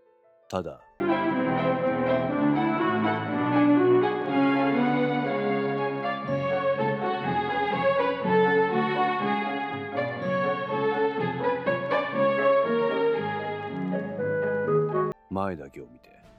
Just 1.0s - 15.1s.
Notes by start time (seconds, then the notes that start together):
Already playing: G1 G2
1.09 E4 C5 E5 G5
1.34 E1 E2 C4
1.58 C5 E5 G5
1.82 E1 E2 C4
2.06 C5 E5 G5
2.31 D2 D4
2.55 E4 A4 F#5
2.80 A1 A2 F#4
3.04 E4 A4 F#5
3.29 B1 B2 D4
3.53 G#4 F#5 G#5
3.77 B1 B2 F#4
4.01 G#4 F#5 G#5
4.26 C#2 C#3 C#4 G#4 F5 G#5
4.52 A4
4.75 D2 D3 B3 B4 F#5
5.26 C#2 C#3 G#3 C#5 F5
5.78 G#5
6.03 D5 F5
6.28 F#1 F#2 C#5, triangle
6.52 C#4 A4 F#5
6.77 C#2 A4
7.02 C#4 F#4 A4 F#5
7.26 F1 F2 G#4
7.50 C#4 B4 G#5
7.75 F1 F2 C#5
7.98 C#4 B4 G#5
8.23 F#1 F#2 A4
8.47 C#4 A4 F#5
8.71 D2 F#4
8.96 D4 B4 F#5
9.21 C#2 G#4
9.45 C#4 G#4 F5
9.71 G#1 C#3
9.95 B2 C#4 G#4 D5 F5
10.20 F#1 F#2 C#5, triangle
10.45 C#4 A4 F#5
10.70 C#2 A4
10.94 C#4 A4 F#5
11.19 F1 F2 G#4
11.42 C#4 B4 G#5
11.67 F1 F2 C#5
11.91 C#4 B4 D5 G#5
12.15 C#2 C#5
12.40 C#4 G#4 E5
12.65 D#2 A#4
12.90 C#4 G4 D#5
13.16 G#1 G#2 G#4
13.42 B3 G#4 D#5
13.68 D#2 F#2
13.92 G#2 B3 G#4 C#5 D#5
14.18 G#1 G#2 B4
14.43 G#3 D#5 G#5
14.67 D#2 G#4
14.92 G#3 F#4 D#5 G#5